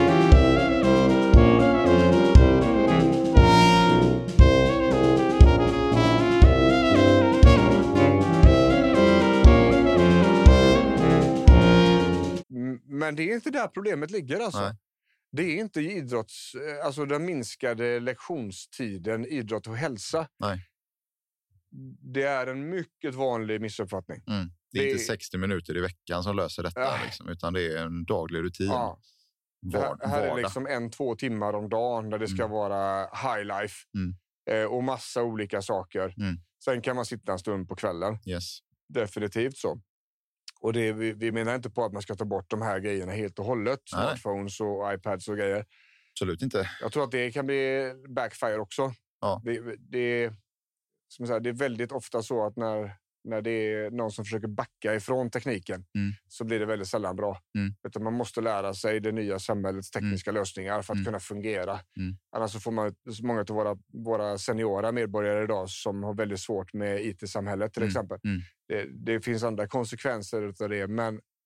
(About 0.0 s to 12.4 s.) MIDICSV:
0, 0, Header, 1, 7, 480
1, 0, Start_track
1, 0, Tempo, 507185
1, 293, Time_signature, 2, 2, 24, 8
1, 11769, End_track
2, 0, Start_track
2, 0, Title_t, "Cornet"
2, 0, Program_c, 0, 56
2, 79, Note_on_c, 0, 67, 93
2, 313, Note_on_c, 0, 76, 97
2, 327, Note_off_c, 0, 67, 0
2, 538, Note_on_c, 0, 77, 86
2, 552, Note_off_c, 0, 76, 0
2, 653, Note_on_c, 0, 76, 91
2, 667, Note_off_c, 0, 77, 0
2, 787, Note_on_c, 0, 72, 109
2, 801, Note_off_c, 0, 76, 0
2, 1022, Note_off_c, 0, 72, 0
2, 1031, Note_on_c, 0, 70, 85
2, 1248, Note_off_c, 0, 70, 0
2, 1291, Note_on_c, 0, 73, 90
2, 1505, Note_on_c, 0, 77, 80
2, 1519, Note_off_c, 0, 73, 0
2, 1651, Note_on_c, 0, 76, 88
2, 1665, Note_off_c, 0, 77, 0
2, 1764, Note_on_c, 0, 72, 101
2, 1778, Note_off_c, 0, 76, 0
2, 1993, Note_off_c, 0, 72, 0
2, 2008, Note_on_c, 0, 70, 85
2, 2219, Note_off_c, 0, 70, 0
2, 2231, Note_on_c, 0, 72, 91
2, 2451, Note_off_c, 0, 72, 0
2, 2474, Note_on_c, 0, 73, 80
2, 2589, Note_on_c, 0, 72, 90
2, 2603, Note_off_c, 0, 73, 0
2, 2706, Note_off_c, 0, 72, 0
2, 2723, Note_on_c, 0, 68, 90
2, 2827, Note_off_c, 0, 68, 0
2, 3176, Note_on_c, 0, 70, 125
2, 3863, Note_off_c, 0, 70, 0
2, 4165, Note_on_c, 0, 72, 110
2, 4443, Note_on_c, 0, 73, 90
2, 4457, Note_off_c, 0, 72, 0
2, 4547, Note_on_c, 0, 72, 91
2, 4561, Note_off_c, 0, 73, 0
2, 4664, Note_on_c, 0, 68, 96
2, 4679, Note_off_c, 0, 72, 0
2, 4885, Note_off_c, 0, 68, 0
2, 4904, Note_on_c, 0, 67, 83
2, 5041, Note_on_c, 0, 68, 78
2, 5055, Note_off_c, 0, 67, 0
2, 5133, Note_off_c, 0, 68, 0
2, 5163, Note_on_c, 0, 70, 100
2, 5248, Note_off_c, 0, 70, 0
2, 5290, Note_on_c, 0, 68, 87
2, 5371, Note_off_c, 0, 68, 0
2, 5412, Note_on_c, 0, 68, 88
2, 5604, Note_off_c, 0, 68, 0
2, 5631, Note_on_c, 0, 64, 108
2, 5874, Note_on_c, 0, 65, 90
2, 5888, Note_off_c, 0, 64, 0
2, 6104, Note_on_c, 0, 76, 99
2, 6118, Note_off_c, 0, 65, 0
2, 6345, Note_on_c, 0, 77, 104
2, 6359, Note_off_c, 0, 76, 0
2, 6460, Note_on_c, 0, 76, 108
2, 6475, Note_off_c, 0, 77, 0
2, 6585, Note_on_c, 0, 72, 104
2, 6599, Note_off_c, 0, 76, 0
2, 6834, Note_on_c, 0, 70, 89
2, 6848, Note_off_c, 0, 72, 0
2, 6944, Note_on_c, 0, 72, 78
2, 6958, Note_off_c, 0, 70, 0
2, 7042, Note_off_c, 0, 72, 0
2, 7051, Note_on_c, 0, 73, 124
2, 7167, Note_on_c, 0, 70, 94
2, 7181, Note_off_c, 0, 73, 0
2, 7273, Note_off_c, 0, 70, 0
2, 7287, Note_on_c, 0, 70, 68
2, 7389, Note_off_c, 0, 70, 0
2, 7527, Note_on_c, 0, 65, 89
2, 7629, Note_off_c, 0, 65, 0
2, 7768, Note_on_c, 0, 67, 84
2, 8006, Note_on_c, 0, 76, 102
2, 8020, Note_off_c, 0, 67, 0
2, 8238, Note_on_c, 0, 77, 82
2, 8252, Note_off_c, 0, 76, 0
2, 8348, Note_off_c, 0, 77, 0
2, 8356, Note_on_c, 0, 76, 88
2, 8463, Note_on_c, 0, 72, 99
2, 8477, Note_off_c, 0, 76, 0
2, 8725, Note_on_c, 0, 70, 89
2, 8739, Note_off_c, 0, 72, 0
2, 8944, Note_off_c, 0, 70, 0
2, 8950, Note_on_c, 0, 73, 90
2, 9189, Note_on_c, 0, 77, 69
2, 9203, Note_off_c, 0, 73, 0
2, 9302, Note_off_c, 0, 77, 0
2, 9323, Note_on_c, 0, 76, 91
2, 9441, Note_on_c, 0, 72, 82
2, 9455, Note_off_c, 0, 76, 0
2, 9682, Note_on_c, 0, 70, 90
2, 9696, Note_off_c, 0, 72, 0
2, 9918, Note_on_c, 0, 72, 108
2, 9932, Note_off_c, 0, 70, 0
2, 10181, Note_on_c, 0, 73, 78
2, 10195, Note_off_c, 0, 72, 0
2, 10288, Note_on_c, 0, 72, 74
2, 10303, Note_off_c, 0, 73, 0
2, 10390, Note_off_c, 0, 72, 0
2, 10403, Note_on_c, 0, 68, 76
2, 10612, Note_off_c, 0, 68, 0
2, 10863, Note_on_c, 0, 70, 109
2, 11540, Note_off_c, 0, 70, 0
2, 11769, End_track
3, 0, Start_track
3, 0, Title_t, "Euphonium"
3, 0, Program_c, 1, 58
3, 0, Note_on_c, 1, 65, 72
3, 290, Note_on_c, 1, 64, 61
3, 304, Note_off_c, 1, 65, 0
3, 1249, Note_on_c, 1, 65, 77
3, 1263, Note_off_c, 1, 64, 0
3, 2215, Note_off_c, 1, 65, 0
3, 2220, Note_on_c, 1, 64, 65
3, 3185, Note_on_c, 1, 65, 66
3, 3199, Note_off_c, 1, 64, 0
3, 3954, Note_off_c, 1, 65, 0
3, 4145, Note_on_c, 1, 64, 57
3, 5115, Note_on_c, 1, 65, 59
3, 5129, Note_off_c, 1, 64, 0
3, 6063, Note_on_c, 1, 64, 79
3, 6077, Note_off_c, 1, 65, 0
3, 7015, Note_on_c, 1, 65, 70
3, 7029, Note_off_c, 1, 64, 0
3, 7784, Note_off_c, 1, 65, 0
3, 7963, Note_on_c, 1, 64, 66
3, 8931, Note_on_c, 1, 65, 61
3, 8946, Note_off_c, 1, 64, 0
3, 9886, Note_off_c, 1, 65, 0
3, 9891, Note_on_c, 1, 64, 60
3, 10871, Note_on_c, 1, 65, 66
3, 10886, Note_off_c, 1, 64, 0
3, 11631, Note_off_c, 1, 65, 0
3, 11769, End_track
4, 0, Start_track
4, 0, Title_t, "Trombone"
4, 0, Program_c, 2, 57
4, 0, Note_on_c, 2, 61, 68
4, 318, Note_on_c, 2, 60, 57
4, 332, Note_off_c, 2, 61, 0
4, 1282, Note_on_c, 2, 61, 77
4, 1296, Note_off_c, 2, 60, 0
4, 2243, Note_on_c, 2, 60, 68
4, 2257, Note_off_c, 2, 61, 0
4, 3209, Note_on_c, 2, 61, 64
4, 3223, Note_off_c, 2, 60, 0
4, 3966, Note_off_c, 2, 61, 0
4, 4160, Note_on_c, 2, 60, 59
4, 5123, Note_on_c, 2, 61, 61
4, 5137, Note_off_c, 2, 60, 0
4, 6072, Note_off_c, 2, 61, 0
4, 6086, Note_on_c, 2, 60, 61
4, 7039, Note_on_c, 2, 61, 65
4, 7053, Note_off_c, 2, 60, 0
4, 8000, Note_on_c, 2, 60, 62
4, 8014, Note_off_c, 2, 61, 0
4, 8952, Note_on_c, 2, 61, 60
4, 8966, Note_off_c, 2, 60, 0
4, 9911, Note_on_c, 2, 60, 72
4, 9926, Note_off_c, 2, 61, 0
4, 10881, Note_on_c, 2, 61, 68
4, 10895, Note_off_c, 2, 60, 0
4, 11636, Note_off_c, 2, 61, 0
4, 11769, End_track
5, 0, Start_track
5, 0, Title_t, "Alto saxophone"
5, 0, Program_c, 3, 65
5, 67, Note_on_c, 3, 52, 66
5, 288, Note_on_c, 3, 60, 84
5, 302, Note_off_c, 3, 52, 0
5, 533, Note_on_c, 3, 61, 72
5, 547, Note_off_c, 3, 60, 0
5, 661, Note_on_c, 3, 60, 77
5, 675, Note_off_c, 3, 61, 0
5, 796, Note_on_c, 3, 55, 94
5, 810, Note_off_c, 3, 60, 0
5, 1027, Note_off_c, 3, 55, 0
5, 1045, Note_on_c, 3, 55, 65
5, 1256, Note_off_c, 3, 55, 0
5, 1286, Note_on_c, 3, 58, 83
5, 1529, Note_on_c, 3, 61, 70
5, 1543, Note_off_c, 3, 58, 0
5, 1668, Note_on_c, 3, 60, 73
5, 1682, Note_off_c, 3, 61, 0
5, 1783, Note_on_c, 3, 53, 93
5, 1798, Note_off_c, 3, 60, 0
5, 2002, Note_off_c, 3, 53, 0
5, 2032, Note_on_c, 3, 55, 65
5, 2232, Note_off_c, 3, 55, 0
5, 2253, Note_on_c, 3, 55, 81
5, 2462, Note_off_c, 3, 55, 0
5, 2504, Note_on_c, 3, 58, 73
5, 2618, Note_on_c, 3, 56, 60
5, 2632, Note_off_c, 3, 58, 0
5, 2720, Note_off_c, 3, 56, 0
5, 2743, Note_on_c, 3, 52, 79
5, 2843, Note_off_c, 3, 52, 0
5, 3202, Note_on_c, 3, 53, 85
5, 3876, Note_off_c, 3, 53, 0
5, 7049, Note_on_c, 3, 58, 91
5, 7172, Note_on_c, 3, 55, 68
5, 7186, Note_off_c, 3, 58, 0
5, 7276, Note_off_c, 3, 55, 0
5, 7309, Note_on_c, 3, 55, 65
5, 7406, Note_off_c, 3, 55, 0
5, 7547, Note_on_c, 3, 49, 84
5, 7644, Note_off_c, 3, 49, 0
5, 7793, Note_on_c, 3, 52, 77
5, 8025, Note_on_c, 3, 60, 98
5, 8040, Note_off_c, 3, 52, 0
5, 8256, Note_on_c, 3, 61, 77
5, 8270, Note_off_c, 3, 60, 0
5, 8357, Note_off_c, 3, 61, 0
5, 8366, Note_on_c, 3, 60, 73
5, 8474, Note_on_c, 3, 55, 84
5, 8488, Note_off_c, 3, 60, 0
5, 8707, Note_off_c, 3, 55, 0
5, 8707, Note_on_c, 3, 55, 73
5, 8940, Note_off_c, 3, 55, 0
5, 8950, Note_on_c, 3, 58, 85
5, 9201, Note_on_c, 3, 61, 64
5, 9215, Note_off_c, 3, 58, 0
5, 9308, Note_off_c, 3, 61, 0
5, 9334, Note_on_c, 3, 60, 70
5, 9449, Note_on_c, 3, 53, 85
5, 9463, Note_off_c, 3, 60, 0
5, 9672, Note_on_c, 3, 55, 72
5, 9686, Note_off_c, 3, 53, 0
5, 9912, Note_off_c, 3, 55, 0
5, 9912, Note_on_c, 3, 55, 84
5, 10152, Note_on_c, 3, 58, 70
5, 10166, Note_off_c, 3, 55, 0
5, 10264, Note_on_c, 3, 56, 56
5, 10278, Note_off_c, 3, 58, 0
5, 10378, Note_off_c, 3, 56, 0
5, 10408, Note_on_c, 3, 52, 79
5, 10614, Note_off_c, 3, 52, 0
5, 10858, Note_on_c, 3, 53, 91
5, 11538, Note_off_c, 3, 53, 0
5, 11769, End_track
6, 0, Start_track
6, 0, Title_t, "Tuba"
6, 0, Program_c, 4, 58
6, 292, Note_on_c, 4, 36, 101
6, 558, Note_off_c, 4, 36, 0
6, 781, Note_on_c, 4, 36, 90
6, 1045, Note_off_c, 4, 36, 0
6, 1259, Note_on_c, 4, 34, 110
6, 1524, Note_off_c, 4, 34, 0
6, 1740, Note_on_c, 4, 41, 99
6, 2005, Note_off_c, 4, 41, 0
6, 2225, Note_on_c, 4, 36, 96
6, 2488, Note_off_c, 4, 36, 0
6, 2692, Note_on_c, 4, 36, 75
6, 2960, Note_off_c, 4, 36, 0
6, 3170, Note_on_c, 4, 34, 98
6, 3439, Note_off_c, 4, 34, 0
6, 3656, Note_on_c, 4, 35, 78
6, 3923, Note_off_c, 4, 35, 0
6, 4155, Note_on_c, 4, 36, 96
6, 4417, Note_off_c, 4, 36, 0
6, 4613, Note_on_c, 4, 36, 89
6, 4880, Note_off_c, 4, 36, 0
6, 5099, Note_on_c, 4, 34, 98
6, 5364, Note_off_c, 4, 34, 0
6, 5591, Note_on_c, 4, 34, 94
6, 5853, Note_off_c, 4, 34, 0
6, 6062, Note_on_c, 4, 36, 93
6, 6326, Note_off_c, 4, 36, 0
6, 6533, Note_on_c, 4, 43, 88
6, 6799, Note_off_c, 4, 43, 0
6, 7023, Note_on_c, 4, 34, 94
6, 7286, Note_off_c, 4, 34, 0
6, 7498, Note_on_c, 4, 43, 95
6, 7762, Note_off_c, 4, 43, 0
6, 7977, Note_on_c, 4, 36, 91
6, 8240, Note_off_c, 4, 36, 0
6, 8453, Note_on_c, 4, 41, 75
6, 8717, Note_off_c, 4, 41, 0
6, 8923, Note_on_c, 4, 34, 93
6, 9189, Note_off_c, 4, 34, 0
6, 9408, Note_on_c, 4, 41, 91
6, 9672, Note_off_c, 4, 41, 0
6, 9889, Note_on_c, 4, 36, 115
6, 10153, Note_off_c, 4, 36, 0
6, 10371, Note_on_c, 4, 36, 98
6, 10635, Note_off_c, 4, 36, 0
6, 10862, Note_on_c, 4, 34, 106
6, 11123, Note_off_c, 4, 34, 0
6, 11330, Note_on_c, 4, 41, 76
6, 11595, Note_off_c, 4, 41, 0
6, 11769, End_track
7, 0, Start_track
7, 0, Title_t, "Drums"
7, 61, Note_on_c, 9, 38, 29
7, 155, Note_off_c, 9, 38, 0
7, 188, Note_on_c, 9, 38, 26
7, 283, Note_off_c, 9, 38, 0
7, 301, Note_on_c, 9, 36, 100
7, 396, Note_off_c, 9, 36, 0
7, 544, Note_on_c, 9, 38, 21
7, 639, Note_off_c, 9, 38, 0
7, 779, Note_on_c, 9, 38, 26
7, 874, Note_off_c, 9, 38, 0
7, 898, Note_on_c, 9, 38, 21
7, 993, Note_off_c, 9, 38, 0
7, 1024, Note_on_c, 9, 38, 28
7, 1119, Note_off_c, 9, 38, 0
7, 1144, Note_on_c, 9, 38, 21
7, 1238, Note_off_c, 9, 38, 0
7, 1264, Note_on_c, 9, 36, 84
7, 1359, Note_off_c, 9, 36, 0
7, 1502, Note_on_c, 9, 38, 22
7, 1596, Note_off_c, 9, 38, 0
7, 1751, Note_on_c, 9, 38, 21
7, 1846, Note_off_c, 9, 38, 0
7, 1870, Note_on_c, 9, 38, 25
7, 1965, Note_off_c, 9, 38, 0
7, 1998, Note_on_c, 9, 38, 27
7, 2093, Note_off_c, 9, 38, 0
7, 2115, Note_on_c, 9, 38, 23
7, 2210, Note_off_c, 9, 38, 0
7, 2225, Note_on_c, 9, 36, 107
7, 2320, Note_off_c, 9, 36, 0
7, 2465, Note_on_c, 9, 38, 24
7, 2560, Note_off_c, 9, 38, 0
7, 2712, Note_on_c, 9, 38, 21
7, 2807, Note_off_c, 9, 38, 0
7, 2826, Note_on_c, 9, 38, 23
7, 2921, Note_off_c, 9, 38, 0
7, 2947, Note_on_c, 9, 38, 25
7, 3042, Note_off_c, 9, 38, 0
7, 3063, Note_on_c, 9, 38, 24
7, 3158, Note_off_c, 9, 38, 0
7, 3188, Note_on_c, 9, 36, 78
7, 3282, Note_off_c, 9, 36, 0
7, 3317, Note_on_c, 9, 38, 23
7, 3411, Note_off_c, 9, 38, 0
7, 3427, Note_on_c, 9, 38, 22
7, 3522, Note_off_c, 9, 38, 0
7, 3552, Note_on_c, 9, 38, 23
7, 3646, Note_off_c, 9, 38, 0
7, 3672, Note_on_c, 9, 38, 26
7, 3767, Note_off_c, 9, 38, 0
7, 3794, Note_on_c, 9, 38, 26
7, 3889, Note_off_c, 9, 38, 0
7, 4045, Note_on_c, 9, 38, 29
7, 4140, Note_off_c, 9, 38, 0
7, 4154, Note_on_c, 9, 36, 90
7, 4248, Note_off_c, 9, 36, 0
7, 4397, Note_on_c, 9, 38, 24
7, 4491, Note_off_c, 9, 38, 0
7, 4634, Note_on_c, 9, 38, 26
7, 4729, Note_off_c, 9, 38, 0
7, 4757, Note_on_c, 9, 38, 28
7, 4851, Note_off_c, 9, 38, 0
7, 4879, Note_on_c, 9, 38, 26
7, 4973, Note_off_c, 9, 38, 0
7, 5003, Note_on_c, 9, 38, 23
7, 5097, Note_off_c, 9, 38, 0
7, 5116, Note_on_c, 9, 36, 107
7, 5211, Note_off_c, 9, 36, 0
7, 5360, Note_on_c, 9, 38, 23
7, 5455, Note_off_c, 9, 38, 0
7, 5597, Note_on_c, 9, 38, 27
7, 5692, Note_off_c, 9, 38, 0
7, 5714, Note_on_c, 9, 38, 24
7, 5808, Note_off_c, 9, 38, 0
7, 5841, Note_on_c, 9, 38, 28
7, 5935, Note_off_c, 9, 38, 0
7, 5963, Note_on_c, 9, 38, 24
7, 6057, Note_off_c, 9, 38, 0
7, 6074, Note_on_c, 9, 36, 91
7, 6169, Note_off_c, 9, 36, 0
7, 6322, Note_on_c, 9, 38, 23
7, 6417, Note_off_c, 9, 38, 0
7, 6567, Note_on_c, 9, 38, 28
7, 6661, Note_off_c, 9, 38, 0
7, 6686, Note_on_c, 9, 38, 29
7, 6781, Note_off_c, 9, 38, 0
7, 6925, Note_on_c, 9, 38, 28
7, 7019, Note_off_c, 9, 38, 0
7, 7030, Note_on_c, 9, 36, 103
7, 7125, Note_off_c, 9, 36, 0
7, 7160, Note_on_c, 9, 38, 28
7, 7255, Note_off_c, 9, 38, 0
7, 7290, Note_on_c, 9, 38, 28
7, 7385, Note_off_c, 9, 38, 0
7, 7393, Note_on_c, 9, 38, 23
7, 7488, Note_off_c, 9, 38, 0
7, 7525, Note_on_c, 9, 38, 29
7, 7619, Note_off_c, 9, 38, 0
7, 7761, Note_on_c, 9, 38, 30
7, 7856, Note_off_c, 9, 38, 0
7, 7876, Note_on_c, 9, 38, 24
7, 7970, Note_off_c, 9, 38, 0
7, 7980, Note_on_c, 9, 36, 86
7, 8075, Note_off_c, 9, 36, 0
7, 8223, Note_on_c, 9, 38, 21
7, 8317, Note_off_c, 9, 38, 0
7, 8458, Note_on_c, 9, 38, 29
7, 8552, Note_off_c, 9, 38, 0
7, 8573, Note_on_c, 9, 38, 24
7, 8668, Note_off_c, 9, 38, 0
7, 8697, Note_on_c, 9, 38, 31
7, 8792, Note_off_c, 9, 38, 0
7, 8823, Note_on_c, 9, 38, 25
7, 8917, Note_off_c, 9, 38, 0
7, 8938, Note_on_c, 9, 36, 91
7, 9032, Note_off_c, 9, 36, 0
7, 9187, Note_on_c, 9, 38, 27
7, 9282, Note_off_c, 9, 38, 0
7, 9432, Note_on_c, 9, 38, 28
7, 9527, Note_off_c, 9, 38, 0
7, 9553, Note_on_c, 9, 38, 24
7, 9647, Note_off_c, 9, 38, 0
7, 9671, Note_on_c, 9, 38, 30
7, 9766, Note_off_c, 9, 38, 0
7, 9784, Note_on_c, 9, 38, 27
7, 9879, Note_off_c, 9, 38, 0
7, 9898, Note_on_c, 9, 36, 106
7, 9993, Note_off_c, 9, 36, 0
7, 10374, Note_on_c, 9, 38, 31
7, 10469, Note_off_c, 9, 38, 0
7, 10496, Note_on_c, 9, 38, 30
7, 10591, Note_off_c, 9, 38, 0
7, 10601, Note_on_c, 9, 38, 36
7, 10696, Note_off_c, 9, 38, 0
7, 10739, Note_on_c, 9, 38, 28
7, 10834, Note_off_c, 9, 38, 0
7, 10861, Note_on_c, 9, 36, 115
7, 10955, Note_off_c, 9, 36, 0
7, 10981, Note_on_c, 9, 38, 25
7, 11075, Note_off_c, 9, 38, 0
7, 11212, Note_on_c, 9, 38, 27
7, 11306, Note_off_c, 9, 38, 0
7, 11342, Note_on_c, 9, 38, 23
7, 11436, Note_off_c, 9, 38, 0
7, 11469, Note_on_c, 9, 38, 23
7, 11564, Note_off_c, 9, 38, 0
7, 11568, Note_on_c, 9, 38, 30
7, 11663, Note_off_c, 9, 38, 0
7, 11688, Note_on_c, 9, 38, 25
7, 11769, Note_off_c, 9, 38, 0
7, 11769, End_track
0, 0, End_of_file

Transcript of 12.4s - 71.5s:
Men det är inte där problemet ligger. Alltså. Nej. Det är inte idrotts, eh, alltså den minskade lektionstiden idrott och hälsa. Nej. Det är en mycket vanlig missuppfattning. Mm. Det är Det- inte 60 minuter i veckan som löser detta, Ja. liksom, utan det är en daglig rutin. Ja. Det här, Var, här är liksom en, två timmar om dagen där det ska Mm. vara high life Mm. eh, och massa olika saker. Mm. Sen kan man sitta en stund på kvällen. Yes. Definitivt så. Och det, vi, vi menar inte på att man ska ta bort de här grejerna helt och hållet. Nej. Smartphones och iPads och grejer. Absolut inte. Jag tror att det kan bli backfire också. Ja. Det, det, som säger, det är väldigt ofta så att när, när det är någon som försöker backa ifrån tekniken Mm. så blir det väldigt sällan bra. Mm. Utan man måste lära sig det nya samhällets tekniska lösningar för att Mm. kunna fungera. Mm. Annars så får man många av våra, våra seniora medborgare idag som har väldigt svårt med IT-samhället till Mm. exempel. Mm. Det, det finns andra konsekvenser av det, men